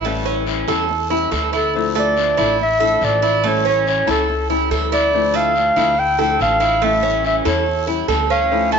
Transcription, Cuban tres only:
0.05 A3
0.25 C#4
0.68 A4
1.10 E4
1.32 A4
1.53 E4
1.95 A3
2.37 E4
2.80 A4
3.22 E4
3.44 A3
3.65 C#4
4.07 A4
4.50 E4
4.71 A4
4.92 E4
5.34 A3
5.76 E4
6.19 A4
6.60 E4
6.82 A3
7.03 C#4
7.45 A4
7.87 E4
8.08 A4
8.30 C#4
8.72 A3

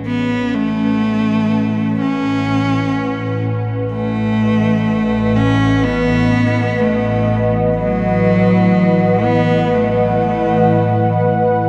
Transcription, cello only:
0.07 B3
0.55 A3
2.01 C#4
3.93 A3
5.36 C#4
5.84 B3
6.80 A3
7.76 F#3
9.24 B3
9.74 A3

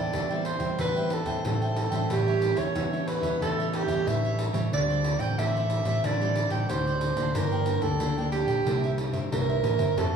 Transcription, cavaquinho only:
Already playing: C5 E5 G5
0.13 A4 C5 E5 G5
0.29 C5 E5 G5
0.59 C5 E5 G5
0.78 A4 C5 E5 G5
0.95 C5 E5 G5
1.11 muted cavaquinho stroke
1.26 C5 E5 G5
1.62 C5 E5 G5
1.90 C5 E5 G5
2.09 G4 A4 C#5 E5
2.26 A4 C#5 E5
2.41 muted cavaquinho stroke
2.56 A4 C#5 E5
2.74 G4 A4 C#5 E5
2.92 A4 C#5 E5
3.21 A4 C#5 E5
3.40 G4 A4 C#5 E5
3.58 A4 C#5 E5
3.72 muted cavaquinho stroke
3.86 A4 C#5 E5
4.23 A4 C#5 E5
4.53 A4 C#5 E5
4.72 F4 A4 C5 D5
4.88 A4 C5 D5
5.04 muted cavaquinho stroke
5.18 A4 C5 D5
5.38 F4 A4 C5 D5
5.54 A4 C5 D5
5.84 A4 C5 D5
6.04 F4 A4 C5 D5
6.20 A4 C5 D5
6.35 muted cavaquinho stroke
6.49 A4 C5 D5
6.86 A4 C5 D5
7.15 A4 C5 D5
7.35 F4 A#4 D5 G5
7.52 A#4 D5 G5
7.66 muted cavaquinho stroke
7.81 A#4 D5 G5
8.01 F4 A#4 D5 G5
8.17 A#4 D5 G5
8.46 A#4 D5 G5
8.65 E4 A#4 C5 E5
8.83 A#4 C5 E5
8.97 muted cavaquinho stroke
9.12 A#4 C5 E5
9.48 A#4 C5 E5
9.78 A#4 C5 E5
9.97 E4 A4 C5 F5

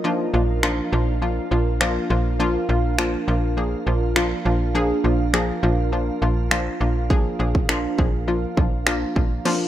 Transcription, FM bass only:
0.34 A#1
0.93 A#1
1.51 A#1
2.10 A#1
2.69 A#1
3.28 A#1
3.87 A#1
4.46 A#1
5.04 A#1
5.63 A#1
6.22 A#1
6.81 A#1
7.40 A#1
7.99 A#1
8.57 A#1
9.16 A#1

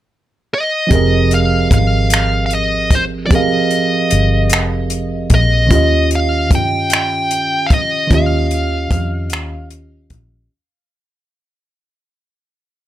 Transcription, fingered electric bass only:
0.92 F1
1.72 G#1
3.31 F1
4.12 G1
4.53 F1
5.31 A#1
5.71 D#2
6.51 G2
8.12 D#2
8.91 F2
9.32 D#2
10.11 A#1

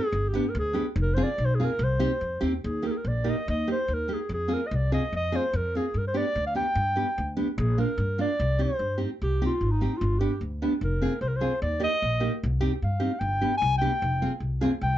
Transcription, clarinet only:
Already playing: G#4
0.28 G4
0.49 A#4
0.59 G#4
1.02 A#4
1.14 C5
1.23 D5
1.45 C5
1.55 G#4
1.64 A#4
1.84 C5
2.64 G#4
2.86 A#4
2.91 G#4
2.97 A#4
3.08 D5
3.29 D#5
3.50 D#5
3.72 C5
3.94 A#4
4.13 G#4
4.34 G#4
4.53 A#4
4.67 D#5
4.75 D5
4.94 D#5
5.16 D#5
5.36 C5
5.56 A#4
5.77 G#4
5.98 A#4
6.07 C5
6.17 D5
6.46 F5
6.56 G5
7.58 G#4
7.80 A#4
8.21 D5
8.62 C5
9.23 G4
9.46 F4
9.71 D#4
9.98 F4
10.19 G4
10.84 A#4
11.21 C5
11.28 A#4
11.36 C5
11.62 D5
11.83 D#5
12.84 F5
13.19 G5
13.57 G#5
13.78 G5
14.83 G5

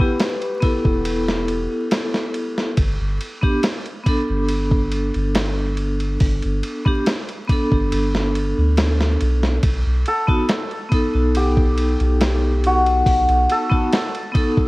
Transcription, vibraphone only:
0.00 B3 E4 G4
0.60 B3 E4
0.65 A4
3.41 B3 D4 G4
4.04 B3 D4
4.09 A4
6.85 B3 D4 G4
7.47 B3 D4
7.52 A4
10.27 B3 D#4 F#4
10.89 B3 D#4
10.94 A4
13.69 B3 D#4 F#4
14.32 B3 D#4
14.37 A4

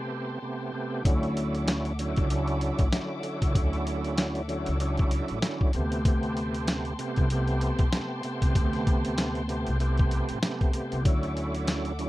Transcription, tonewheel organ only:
Already playing: C3 A3 B3 G4
0.42 C3 A3 B3 G4
0.72 C3 A3 B3 G4
1.04 D3 F#3 C#4 E4
1.99 D3 F#3 C#4 E4
2.30 F#3 C#4 D4 E4
2.93 D3 F#3 C#4 E4
3.23 D3 F#3 C#4 E4
3.53 D3 F#3 C#4 E4
4.48 D3 F#3 C#4 E4
4.80 F#3 C#4 D4 E4
5.41 D3 F#3 C#4 E4
5.74 C3 A3 B3 G4
6.05 C3 A3 B3 G4
6.98 C3 A3 B3 G4
7.30 C3 A3 B3 G4
7.92 C3 A3 B3 G4
8.24 C3 A3 B3 G4
8.54 C3 A3 B3 G4
9.48 C3 A3 B3 G4
9.80 C3 A3 B3 G4
10.42 C3 A3 B3 G4
10.73 C3 A3 B3 G4
11.04 D3 F#3 C#4 E4
11.99 D3 F#3 C#4 E4

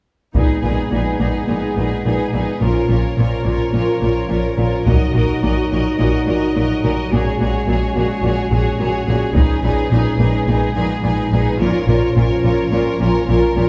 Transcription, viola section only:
0.35 D#4
0.64 D#4
0.92 D#4
1.20 D#4
1.49 D#4
1.77 D#4
2.05 D#4
2.34 D#4
2.62 F4
2.91 F4
3.18 F4
3.46 F4
3.73 F4
4.02 F4
4.30 F4
4.58 F4
4.87 F#4
5.15 F#4
5.43 F#4
5.72 F#4
5.99 F#4
6.27 F#4
6.56 F#4
6.84 F#4
7.12 F#4
7.39 F#4
7.68 F#4
7.95 F#4
8.23 F#4
8.51 F#4
8.79 F#4
9.08 F#4
9.36 D#4
9.64 D#4
9.91 D#4
10.20 D#4
10.48 D#4
10.76 D#4
11.03 D#4
11.32 D#4
11.59 F4
11.87 F4
12.15 F4
12.44 F4
12.71 F4
13.00 F4
13.29 F4
13.57 F4

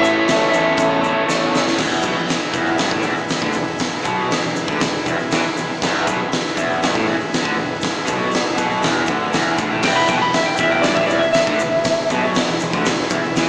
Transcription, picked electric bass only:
Already playing: A1
0.29 C#2
0.55 E2
0.78 E2
1.28 E2
1.79 E1
2.03 B1
2.16 E1
2.29 muted picked electric bass stroke
2.54 E1
2.78 G1
2.91 A1
3.04 E1
3.16 muted picked electric bass stroke
3.42 D2
3.55 E1
4.05 B1
4.31 muted picked electric bass stroke
4.44 E1
4.57 E1
4.68 D2
4.83 E1
5.06 E1
5.19 E1
5.33 E2
5.46 muted picked electric bass stroke
5.59 E1
5.70 muted picked electric bass stroke
5.82 E1
6.07 B1
6.20 E1
6.34 muted picked electric bass stroke
6.57 E1
6.83 G1
6.96 A1
7.09 E1
7.21 muted picked electric bass stroke
7.45 D2
7.60 E1
8.09 B1
8.34 muted picked electric bass stroke
8.47 E1
8.58 B1
8.85 E1
9.08 D2
9.35 E1
9.58 D2
9.73 A1
9.84 E1
10.09 B1
10.21 E1
10.35 muted picked electric bass stroke
10.59 E1
10.85 G1
10.97 A1
11.10 E1
11.23 muted picked electric bass stroke
11.47 D2
11.61 E1
12.10 B1
12.35 muted picked electric bass stroke
12.48 E1
12.62 E1
12.74 D2
12.86 E1
13.11 E1
13.23 E1
13.36 E2

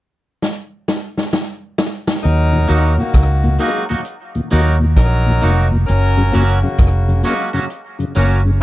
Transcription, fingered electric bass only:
2.25 D#2
2.70 D#2
3.15 C#2
4.53 D#2
4.97 A#1
5.44 F1
5.89 F#1
6.35 F#1
6.80 F1
8.17 F#1

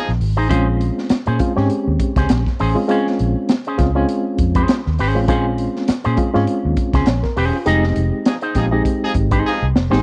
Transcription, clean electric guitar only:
0.37 D#4 G#4 C5
0.49 C#4 G#4 C5
1.27 C#4 G#4 C5
1.57 C#4 G#4 C#5
2.17 C#4 G#4 C5
2.60 C#4 G#4 C5
2.89 C#4 G#4 C#5
3.67 C#4 G#4 C5
3.95 C#4 G#4 C#5
4.55 C#4 G#4 C5
4.99 C#4 G#4 C5
5.28 C#4 G#4 C5
6.04 C#4 G#4 C5
6.35 C#4 G#4 C#5
6.94 C#4 G#4 C5
7.37 C#4 G#4 C5
7.67 D#4 G#4 D#5
8.42 D#4 G#4 C5
8.71 D#4 G#4 D#5
9.31 D#4 G#4 C5
9.91 D#4 G#4 C5

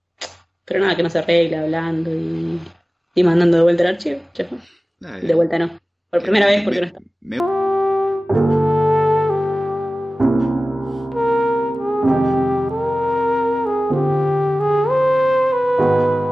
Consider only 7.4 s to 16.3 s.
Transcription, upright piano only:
Already playing: D#2 D#3 A#3 C4 D#4 F4 G5
8.29 G2 D3 A#3
8.34 F4 A4
10.20 C2 C3 A#3 C#4 E4
12.03 F2 C3 G#3
12.07 D#3 G5
13.90 D3 C4 F4
15.78 G#2 D#3 G#3 B3 F#4

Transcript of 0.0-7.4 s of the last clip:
pero nada, que no se arregle hablando y, y mandando de vuelta el archivo. Está de vuelta no, por primera vez porque me, no está. me